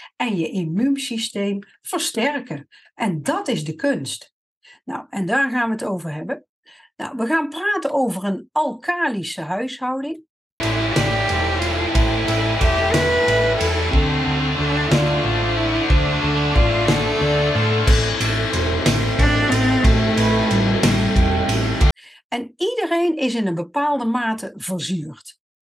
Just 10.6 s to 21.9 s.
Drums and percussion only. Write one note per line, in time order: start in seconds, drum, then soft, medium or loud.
10.63 ride medium
10.96 snare loud
10.96 ride medium
11.29 ride medium
11.62 ride medium
11.95 kick loud
11.95 ride medium
12.28 ride medium
12.61 kick medium
12.61 ride medium
12.94 snare loud
12.94 ride loud
13.28 ride medium
13.61 ride medium
13.93 kick loud
14.92 snare loud
15.90 kick loud
16.56 kick medium
16.88 snare loud
17.87 kick loud
17.87 crash loud
18.21 ride medium
18.53 ride medium
18.86 snare loud
18.86 ride loud
19.19 kick medium
19.19 ride medium
19.52 ride medium
19.84 kick loud
19.84 ride loud
20.17 ride medium
20.51 ride medium
20.83 snare loud
20.83 ride loud
21.16 kick medium
21.16 ride medium
21.49 ride medium
21.81 kick loud
21.81 ride loud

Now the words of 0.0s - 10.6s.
en je immuunsysteem versterken. En dat is de kunst. Nou, en daar gaan we het over hebben. Nou, we gaan praten over een alkalische huishouding.